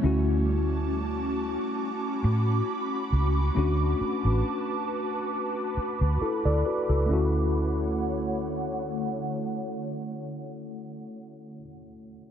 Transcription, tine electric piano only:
0.02 A3 C#4 E4 F#4
3.55 A3 C#4 D4 F#4
6.21 E4 A4
6.45 A4 D5
6.66 F#4 B4
6.89 E4 A4
7.06 A3 C#4
7.11 E4 F#4

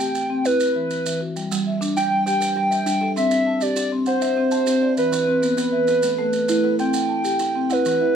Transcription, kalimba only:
1.51 G3
1.97 D4
2.26 C5
2.41 B4
2.56 G4
2.71 E5
2.86 D4
3.01 G4
3.31 C4
3.76 G4
4.07 F#5
4.22 E5
4.36 C5
4.52 A5
4.67 G4
4.82 C4
5.12 E3
5.57 B3
5.88 A4
6.03 A3
6.19 A4
6.49 E4
6.64 A4
6.95 C4
7.40 G4
7.70 F#5
7.86 E3
8.01 E4

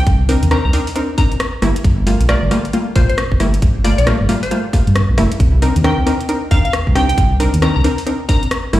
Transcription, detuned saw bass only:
0.07 C2
0.43 D#2
0.65 C2
1.62 G1
1.84 G1
2.21 A#1
2.43 G1
2.96 A#1
3.32 G1
3.62 G1
3.98 A#1
4.21 G1
4.87 G2
5.09 A#1
5.18 F1
5.40 C2
5.76 D#2
5.98 C2
6.51 D#2
6.87 C2
7.18 C2
7.54 D#2
7.76 C2
8.73 G1

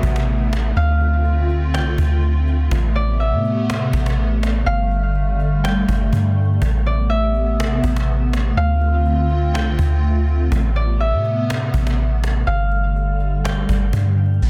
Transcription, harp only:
Already playing: D5 E5
0.77 F5
1.74 G5
2.96 D5
3.20 E5
4.66 F5
5.64 G5
6.86 D5
7.10 E5
8.57 F5
9.54 G5
10.76 D5
11.00 E5
12.47 F5
13.44 G5

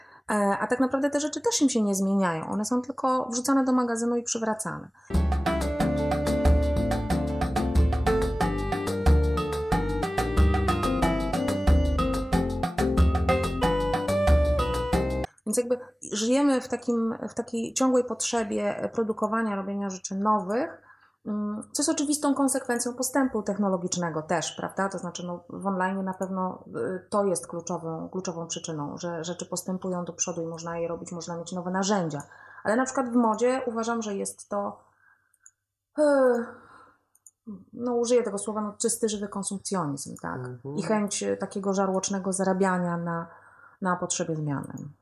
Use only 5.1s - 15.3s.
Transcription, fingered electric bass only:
5.14 C#2
5.79 D2
6.45 A1
6.76 A1
7.10 D2
7.41 C2
7.76 A1
8.07 G1
8.41 G1
8.87 G2
9.06 D2
9.71 G1
10.18 A#1
10.37 G2
10.83 G1
11.02 G1
11.48 G2
11.66 G1
12.32 F1
12.78 C2
12.97 F2
13.43 F1
13.63 G1
14.08 G2
14.28 B1
14.93 C2

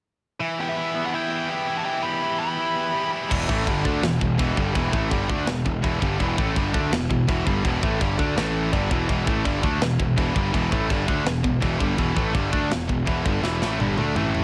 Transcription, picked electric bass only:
3.31 E1
3.49 A1
3.67 G1
3.85 D2
4.02 E1
4.21 E1
4.39 E1
4.57 G1
4.75 E1
4.93 A1
5.11 G1
5.30 D2
5.47 E1
5.66 E1
5.84 E1
6.02 G1
6.20 E1
6.38 A1
6.56 G1
6.74 D2
6.92 E1
7.10 E1
7.28 E1
7.46 G1
7.65 E1
7.83 A1
8.01 G1
8.19 D2
8.36 A1
8.73 G1
8.91 E1
9.09 E1
9.27 A1
9.45 G1
9.63 D2
9.81 E1
10.00 E1
10.17 E1
10.35 G1
10.54 E1
10.72 A1
10.90 G1
11.08 D2
11.25 E1
11.44 E1
11.62 E1
11.81 G1
11.98 E1
12.16 A1
12.35 G1
12.53 D2
12.70 E1
12.89 E1
13.07 E1
13.25 G1
13.43 E1
13.61 A1
13.79 G1
13.97 D2
14.15 A1

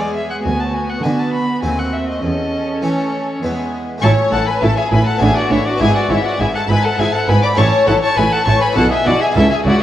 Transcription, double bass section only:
4.02 A1
4.32 A1
4.62 A1
4.92 A1
5.21 A1
5.51 A1
5.80 G#1
6.10 G#1
6.40 G#1
6.69 G#1
6.99 G#1
7.28 G#1
7.58 A1
7.88 A1
8.17 A1
8.47 A1
8.76 B1
9.06 B1
9.36 C#2
9.66 C#2

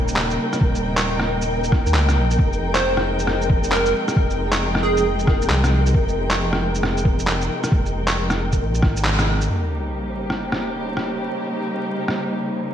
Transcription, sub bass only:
Already playing: D#1
0.61 D#1
1.86 D#2
1.95 C#2
2.16 A#1
2.39 F1
4.16 F1
5.49 C2
5.94 F1
7.72 F1
8.61 A#1
8.83 G#1

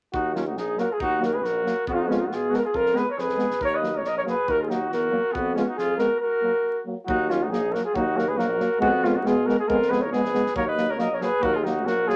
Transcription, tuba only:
0.13 D#2
0.57 A#1
1.02 D#2
1.44 A#1
1.87 F2
2.31 B2
2.74 F2
3.17 F2
3.61 D#2
4.05 A#1
4.48 D#2
4.92 E2
5.36 F2
5.79 F2
7.09 D#2
7.52 A#1
7.95 D#2
8.39 A#1
8.82 F2
9.26 B2
9.70 F2
10.13 A#1
10.56 D#2
10.99 A#1
11.43 D#2
11.87 A#1

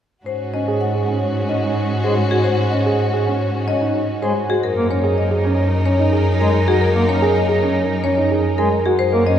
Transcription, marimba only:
0.26 C5
0.54 D#5
0.81 F#5
1.49 D#5
2.04 C5
2.31 G#4
2.44 C5
2.72 D#5
2.99 F#5
3.68 D#5
4.23 C5
4.50 G#4
4.63 A#4
4.91 C#5
5.18 D#5
5.85 C#5
6.41 A#4
6.68 G#4
6.81 A#4
7.09 C#5
7.36 D#5
8.04 C#5
8.58 A#4
8.86 G#4
8.99 C5
9.27 D#5

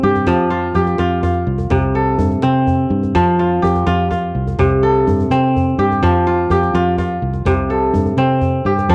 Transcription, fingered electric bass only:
0.03 G2
0.27 F2
0.75 F2
0.99 F2
1.47 C2
1.71 C2
2.18 G2
2.43 C3
2.90 G2
3.15 F2
3.63 F2
3.87 F2
4.35 C2
4.59 C2
5.07 G2
5.30 C3
5.78 G2
6.02 F2
6.50 F2
6.74 F2
7.22 C2
7.45 C2
7.94 G2
8.17 C3
8.65 G2
8.89 F2

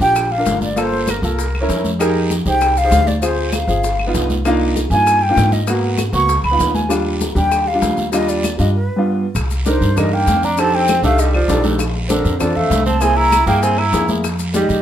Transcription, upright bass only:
0.00 A#1
0.46 G1
1.22 C2
1.69 F2
2.46 C2
2.91 D2
3.67 G1
4.14 C2
4.90 G2
5.36 G#2
6.13 C#2
6.43 C#2
6.59 D#2
7.35 D#2
7.82 D#2
8.59 G2
9.35 C2
9.81 G2
10.27 F2
11.02 C2
11.48 A#1
12.24 F2
12.70 C2
13.46 G2
13.93 F2
14.69 F2

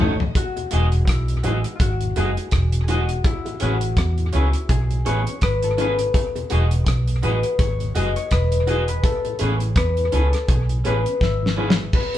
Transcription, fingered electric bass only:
Already playing: G#1
0.73 E1
1.08 B1
1.45 A1
1.81 G#1
2.18 F#1
2.53 E1
3.62 A1
3.98 E2
4.35 C#2
4.70 B1
5.08 A1
5.43 G#1
6.52 E1
6.87 B1
7.24 A1
7.60 G#1
7.96 F#1
8.32 E1
9.41 A1
9.77 E2
10.14 C#2
10.49 B1
10.87 A1
11.22 G#1

